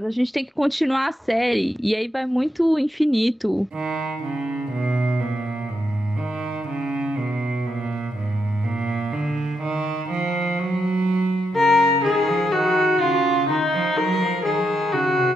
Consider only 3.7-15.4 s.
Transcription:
<<
  \new Staff \with { instrumentName = "Viola" } { \time 4/4 \key ees \minor \tempo 4 = 62 r1 | r1 | bes'8 aes'8 ges'8 f'8 ees'8 bes'8 aes'8 ges'8 | }
  \new Staff \with { instrumentName = "Cello" } { \clef bass \time 4/4 \key ees \minor ees8 des8 ces8 bes,8 aes,8 ees8 des8 ces8 | bes,8 aes,8 bes,8 d8 ees8 f8 ges4 | des8 ees16 f16 ees8 des8 ees16 f16 ges16 f16 ees8 des16 c16 | }
>>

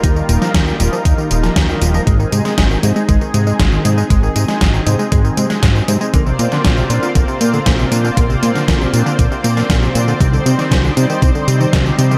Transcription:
<<
  \new Staff \with { instrumentName = "Analog synth pad" } { \time 4/4 \key aes \lydian \tempo 4 = 118 << { <bes ees' bes'>1 | <c' aes'>1~ | <c' aes'>1 | <c'' d''>1~ |
<c'' d''>1~ | <c'' d''>1 | } \\ { <g f'>1 | r1 | r1 | <bes f'>1~ |
<bes f'>1 | <g ees'>1 | } >> }
  \new Staff \with { instrumentName = "Clean electric guitar" } { \time 4/4 \key aes \lydian ees'16 r16 ees'16 ees'16 ees'16 r16 g'16 bes'16 ees'16 r16 ees'16 ees'16 ees'16 r16 g'16 bes'16 | aes16 r16 aes16 aes16 aes16 r16 c'16 ees'16 aes16 r16 aes16 aes16 aes16 r16 c'16 ees'16 | aes16 r16 aes16 aes16 aes16 r16 c'16 ees'16 aes16 r16 aes16 aes16 aes16 r16 c'16 ees'16 | bes16 r16 bes16 bes16 bes16 r16 d'16 f'16 bes16 r16 bes16 bes16 bes16 r16 d'16 f'16 |
bes16 r16 bes16 bes16 bes16 r16 d'16 f'16 bes16 r16 bes16 bes16 bes16 r16 d'16 f'16 | c'16 r16 c'16 c'16 c'16 r16 ees'16 g'16 c'16 r16 c'16 c'16 c'16 r16 ees'16 g'16 | }
  \new Staff \with { instrumentName = "Synth arpeggio sound" } { \clef bass \time 4/4 \key aes \lydian f16 ees16 bes,16 f16 f16 ees16 bes,16 f16 f16 ees16 bes,16 f16 f16 ees16 bes,16 f16 | aes16 ees16 c16 aes16 aes16 ees16 c16 aes16 aes16 ees16 c16 aes16 aes16 ees16 c16 aes16 | aes16 ees16 c16 aes16 aes16 ees16 c16 aes16 aes16 ees16 c16 aes16 aes16 ees16 c16 aes16 | d16 c16 bes,16 d16 d16 c16 bes,16 d16 d16 c16 bes,16 d16 d16 c16 bes,16 d16 |
d16 c16 bes,16 d16 d16 c16 bes,16 d16 d16 c16 bes,16 d16 d16 c16 bes,16 d16 | ees16 d16 c16 ees16 ees16 d16 c16 ees16 ees16 d16 c16 ees16 ees16 d16 c16 ees16 | }
  \new Staff \with { instrumentName = "Analog synth bass" } { \clef bass \time 4/4 \key aes \lydian ees,8 ees,,8 ees,8 ees,,8 ees,8 ees,,8 ees,8 ees,,8 | aes,,8 aes,8 aes,,8 aes,8 aes,,8 aes,8 aes,,8 aes,8 | aes,,8 aes,8 aes,,8 aes,8 aes,,8 aes,8 aes,,8 aes,8 | bes,,8 bes,8 bes,,8 bes,8 bes,,8 bes,8 bes,,8 bes,8 |
bes,,8 bes,8 bes,,8 bes,8 bes,,8 bes,8 bes,,8 bes,8 | c,8 c8 c,8 c8 c,8 c8 c,8 c8 | }
  \new DrumStaff \with { instrumentName = "Drums" } \drummode { \time 4/4 <hh bd tamb>16 tamb16 <hh tamb>16 <sn tamb>16 <hh bd sn tamb>16 tamb16 <hh tamb>16 tamb16 <hh bd tamb>16 tamb16 <hh tamb>16 <sn tamb>16 <hh bd sn tamb>16 tamb16 <hh tamb>16 tamb16 | <hh bd tamb>16 tamb16 <hh tamb>16 <sn tamb>16 <hh bd sn tamb>16 tamb16 <hh tamb>16 tamb16 <hh bd tamb>16 tamb16 <hh tamb>16 tamb16 <hh bd sn tamb>16 tamb16 <hh tamb>16 tamb16 | <hh bd tamb>16 tamb16 <hh tamb>16 <sn tamb>16 <hh bd sn tamb>16 tamb16 <hh tamb>16 tamb16 <hh bd tamb>16 tamb16 <hh tamb>16 <sn tamb>16 <hh bd sn tamb>16 tamb16 <hh tamb>16 tamb16 | <hh bd tamb>16 tamb16 <hh tamb>16 <sn tamb>16 <hh bd sn tamb>16 tamb16 <hh tamb>16 tamb16 <hh bd tamb>16 tamb16 <hh tamb>16 tamb16 <hh bd sn tamb>16 tamb16 <hh tamb>16 tamb16 |
<hh bd tamb>16 tamb16 <hh tamb>16 <sn tamb>16 <hh bd sn tamb>16 tamb16 <hh tamb>16 tamb16 <hh bd tamb>16 tamb16 <hh tamb>16 <sn tamb>16 <hh bd sn tamb>16 tamb16 <hh tamb>16 tamb16 | <hh bd tamb>16 tamb16 <hh tamb>16 <sn tamb>16 <hh bd sn tamb>16 tamb16 <hh tamb>16 tamb16 <hh bd tamb>16 tamb16 <hh tamb>16 tamb16 <hh bd sn tamb>16 tamb16 <hh tamb>16 tamb16 | }
>>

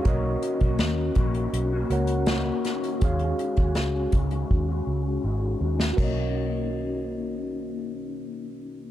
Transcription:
<<
  \new Staff \with { instrumentName = "Tine electric piano" } { \time 4/4 \key b \lydian \tempo 4 = 81 <fis' ais' cis'' dis''>2~ <fis' ais' cis'' dis''>8 <fis' ais' cis'' fis''>4. | <fis' gis' cis'' eis''>1 | <fis' ais' cis'' dis''>1 | }
  \new Staff \with { instrumentName = "Clean electric guitar" } { \time 4/4 \key b \lydian <b, ais cis' fis'>8. <ais cis' fis'>8. <dis ais cis' fis'>8. <ais cis' fis'>8. <dis ais cis' fis'>8 <dis ais cis' fis'>8 | <dis gis cis' fis'>8. <gis cis' fis'>8. <dis gis cis' fis'>8. <gis cis' fis'>8. <dis gis cis' fis'>8 <dis gis cis' fis'>8 | <b, dis ais cis' fis'>1 | }
  \new Staff \with { instrumentName = "Fingered electric bass" } { \clef bass \time 4/4 \key b \lydian b,,8 r16 b,,16 dis,8 ais,,8 b,,8 cis,4 r8 | dis,8 r16 dis,16 cis,8 cis,8 dis,8 cis,8 gis,,8 dis,8 | b,,1 | }
  \new DrumStaff \with { instrumentName = "Drums" } \drummode { \time 4/4 <hh bd>8 hh16 <hh bd>16 <hh sn>8 <hh bd>16 hh16 hh8 hh16 hh16 <hh sn>8 <hh sn>16 hh16 | <hh bd>16 hh16 hh16 <hh bd>16 <hh sn>8 <hh bd>16 hh16 bd4 r8. sn16 | <cymc bd>4 r4 r4 r4 | }
>>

